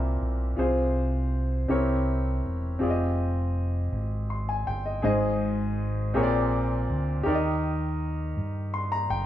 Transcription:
Already playing: C2 A#2 C4 E4 G4 A#4 E5
0.21 B1
0.57 C2 C3 F4 G#4 C5
1.68 C2 C3 C4 E4 G4 A#4 C#5
2.44 E1
2.79 F1 C4 F4 G4 G#4
2.83 D5
2.90 D#5
3.92 G#1
4.30 C6
4.49 G#5
4.67 G1 G5
4.86 D#5
5.02 G#1 G#2 G#4 C5 D#5
6.14 A#1 A#2 C4 G4 G#4 A#4 C#5
6.23 D5
6.89 D2
7.23 D#2 D#3 G4 A#4
7.28 D5
7.35 D#5
8.37 G2
8.74 C6
8.92 A#5
9.10 F#1 G5

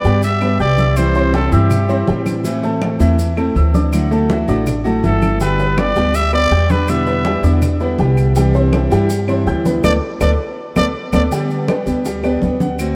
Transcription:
Already playing: D5
0.03 G2 G3 B3 D4 G4 G5, maracas
0.22 E5, muted steel-string acoustic guitar stroke, high conga, maracas
0.40 G3 B3 D4 G4 B4 B5, high conga, claves, maracas
0.59 C2 G3 B3 D4 G4 D5 G5 G6, high conga, maracas
0.78 E4 E5 E6, high conga, maracas
0.96 C3 E3 G3 C4 E4 C5, high conga, claves, maracas
1.14 C4 C5 C6, high conga, maracas
1.33 E3 G3 C4 E4 G4 A4 G5, high conga, maracas
1.51 G2 E3 G3 C4 E4 G4 E5 E6, high conga, maracas
1.70 muted steel-string acoustic guitar stroke, high conga, low conga, claves, maracas
1.88 E3 G3 C4 E4 C5 C6, high conga, maracas
2.07 A2 E3 G3 C4 E4 G4 G5, high conga, maracas
2.26 high conga, claves, maracas
2.43 E3 A3 C4 E4 E5, high conga, maracas
2.63 A3 A4 A5, high conga, maracas
2.81 E3 A3 C4 E4, high conga, claves, maracas
2.99 E2 E3 A3 C4 E4 E5, maracas
3.18 muted steel-string acoustic guitar stroke, high conga, maracas
3.36 A3 C4 E4 A4 A5, high conga, claves, maracas
3.55 D2 E3 A3 C4 E4 E5 E6, high conga, maracas
3.74 D4 D5 D6, high conga, maracas
3.92 D3 F#3 A3 E4 F#4, high conga, claves, maracas
4.11 A3 A4 A5, high conga, maracas
4.29 E3 F#3 A3 E4 F#4 E5, high conga, maracas
4.47 A1 F#3 A3 D4 E4 F#4 D5 D6, high conga, maracas
4.66 muted steel-string acoustic guitar stroke, high conga, low conga, claves, maracas
4.84 F#3 A3 E4 F#4 A4 A5, high conga, maracas
5.03 G1 E3 F#3 A3 E4 F#4 A4 E5, high conga, maracas
5.22 high conga, claves, maracas
5.40 D3 G3 B3 D4 G4 B4 G5, high conga, maracas
5.59 B3 B4 B5, high conga, maracas
5.77 G3 B3 D4 G4 D5, high conga, claves, maracas
5.96 D2 G3 B3 D4 G4 G5, maracas
6.14 E5, muted steel-string acoustic guitar stroke, high conga, maracas
6.32 G3 B3 D4 G4 B4 D5 B5, high conga, claves, maracas
6.51 E2 G3 B3 D4 G4 G5 G6, high conga, maracas
6.69 D4 B4 D5 D6, high conga, maracas
6.88 B2 D3 G3 B3 E4 E5, high conga, claves, maracas
7.06 B3 B4 B5, high conga, maracas
7.25 D3 G3 B3 E4 G4 G5, high conga, maracas
7.43 E2 D3 G3 B3 D4 E4 D5 D6, high conga, maracas
7.62 muted steel-string acoustic guitar stroke, high conga, low conga, claves, maracas
7.80 D3 G3 B3 E4 B4 B5, high conga, maracas
7.98 C2 D3 G3 B3 E4 G4 G5, high conga, maracas
8.17 claves, maracas
8.35 C3 E3 G3 D4 E4 G4 G5, high conga, maracas
8.54 C4 C5 C6, high conga, maracas
8.72 E3 G3 D4 E4, high conga, claves, maracas
8.90 G2 E3 G3 D4 E4 G4 G5, maracas
9.09 muted steel-string acoustic guitar stroke, high conga, maracas
9.27 E3 G3 C4 D4 E4 C5 C6, high conga, claves, maracas
9.46 D2 E3 G3 D4 E4 G4 G5 G6, high conga, maracas
9.65 B3 B4 B5, high conga, maracas
9.84 D2 A3 B3 D4 A4 B4 D5, high conga, claves, maracas
10.21 D2 A3 B3 D4 A4 B4 D5, high conga, claves, maracas
10.76 D2 A3 B3 D4 A4 B4 D5, high conga, claves, maracas
11.12 D2 A3 B3 D4 A4 B4 D5, high conga, claves, maracas
11.31 D3 G3 B3 D4 G4 G5, high conga, maracas
11.50 high conga, maracas
11.67 G3 B3 D4 G4 B4 D5, high conga, claves, maracas
11.86 D2 G3 B3 D4 G4, high conga, maracas
12.05 G3 G4 G5, muted steel-string acoustic guitar stroke, high conga, maracas
12.23 G3 B3 D4 G4 B4 D5, high conga, claves, maracas
12.41 D2 G3 B3 D4 G4, high conga, maracas
12.60 F#5, high conga, maracas
12.78 D3 A3 C4 F#4, high conga, claves, maracas

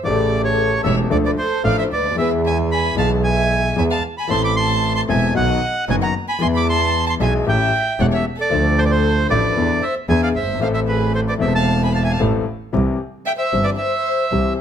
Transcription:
0.03 A1 A2 C#3 E3 A3 G4 A4 D5
0.44 A4 C#5
0.84 E1 E2 E3 A3 C#4 G4 C#5 E5
1.10 D2 D3 F3 A3 D4 A4 D5
1.25 B4 D5
1.38 A4 C5
1.64 A1 A2 F3 A3 D4 A4 D5 F5
1.78 C5 E5
1.91 D2 B4 D5
1.97 C#2
2.04 D2
2.11 D#2
2.15 E2 E3 G#3 B3 E5
2.19 G#4 B4
2.46 E5 G#5
2.72 G#5 B5
2.95 B1 B2 E3 G#3 B3 G#4 F5 A5
3.24 E5 G#5
3.76 E2 E3 G#3 B3 G#4 E5 G#5
3.91 F5 A5
4.18 G#5 B5
4.27 A1 A2 E3 A3 C4 A5 C6
4.31 A4
4.43 B5 D6
4.56 A5 C6
4.95 A5 C6
5.08 E1 E2 E3 A3 C4 A4 E5 G#5
5.35 B1 B2 D#3 F#3 B3 F#4 D#5 F#5
5.88 F#1 F#2 D#3 F#3 B3 F#4 D#5 G#5
6.01 F#5 A#5
6.28 G#5 B5
6.40 E2 E3 G#3 B3 E4 G#5 C6
6.54 B5 D6
6.67 A5 C6
7.07 A5 C6
7.20 B1 B2 E3 G#3 B3 G#4 E5 G#5
7.46 A1 A2 E3 A3 C#4 G4 E5 G5
7.99 E1 E2 E3 A3 C#4 G4 C#5 F#5
8.11 C#5 E5
8.38 A4 D5
8.50 D2 D3 F3 A3 D4
8.54 A4
8.78 A4 C5
8.85 B4 D5
8.90 A4 C5
9.30 A1 A2 F3 A3 D4 A4 B4 D5
9.57 E2 E3 B3 D4 A4
9.83 C5 E5
10.08 E2 E3 B3 D4 G#4 E5 G#5
10.23 D5 F5
10.35 G1 C5 E5
10.42 F#1
10.48 G1
10.55 G#1
10.59 A1 A2 E3 A3 C4 A4 C5 F5
10.74 C5 E5
10.88 G#4 B4
11.15 A4 C5
11.28 B4 D5
11.38 E1 E2 E3 A3 C4 A4 E5
11.43 C5
11.55 F5 A5
11.83 G#5 B5
11.93 F5 A5
12.03 E5 G#5
12.11 F5 A5
12.20 A1 A2 E3 A3 C4 A4
12.73 C2 C3 E3 G3 C4 G4
13.26 E5 G5
13.38 C5 E5
13.53 G1 G2 E3 G3 C4 G4
13.64 B4 D5
13.77 C5 E5
14.32 C2 C3 E3 G3 C4 G4

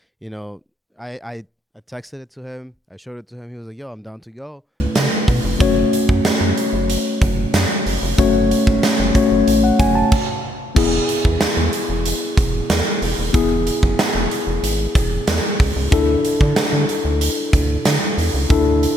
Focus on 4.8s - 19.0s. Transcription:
Already playing: A3 C#4 E4 B4
4.96 C#3, snare, closed hi-hat, tambourine
5.28 B2, kick, open hi-hat
5.44 F1
5.59 F#1 A3 C#4 F#4 C#5, kick, closed hi-hat
5.93 closed hi-hat
6.09 F#2, kick
6.25 F#2, snare, closed hi-hat, tambourine
6.41 F#2
6.57 closed hi-hat
6.73 F#1
6.90 closed hi-hat
7.22 F#1, kick, closed hi-hat
7.54 F#2, snare, closed hi-hat, tambourine
7.86 F#1, open hi-hat
8.02 F1
8.18 F#1 A3 C#4 F#4 C#5, kick, closed hi-hat
8.51 closed hi-hat
8.67 G#1, kick
8.83 snare, closed hi-hat, tambourine
8.99 F#1
9.15 A3 C#4 F#4 C#5, kick, closed hi-hat
9.31 F#1
9.48 A1, closed hi-hat
9.64 F#5
9.79 F#1 G#5, kick, closed hi-hat
9.95 A5
10.12 kick, crash
10.75 E1 B3 E4 G#4, kick, crash
11.09 closed hi-hat
11.25 E2, kick
11.40 E2, snare, closed hi-hat, tambourine
11.57 E2
11.73 closed hi-hat
11.89 E1
12.05 closed hi-hat
12.37 E1, kick, closed hi-hat
12.70 E2, snare, closed hi-hat, tambourine
13.02 E1, open hi-hat
13.19 D#1
13.33 E1 B3 E4 G#4, kick, closed hi-hat
13.67 closed hi-hat
13.83 F#1, kick
13.99 snare, closed hi-hat, tambourine
14.15 E1
14.31 closed hi-hat
14.47 E1
14.63 G#1, closed hi-hat
14.95 E1, kick, closed hi-hat
15.27 E2, snare, closed hi-hat, tambourine
15.60 C#2, kick, open hi-hat
15.76 C#2
15.91 D2 D4 E4 A4, kick, closed hi-hat
16.25 closed hi-hat
16.41 D3, kick
16.56 D3, snare, closed hi-hat, tambourine
16.73 D3
16.89 closed hi-hat
17.05 D2
17.21 closed hi-hat
17.53 D2, kick, closed hi-hat
17.85 D3, snare, closed hi-hat, tambourine
18.18 E2, open hi-hat
18.34 C#2
18.49 D2 D4 E4 A4, kick, closed hi-hat
18.83 closed hi-hat

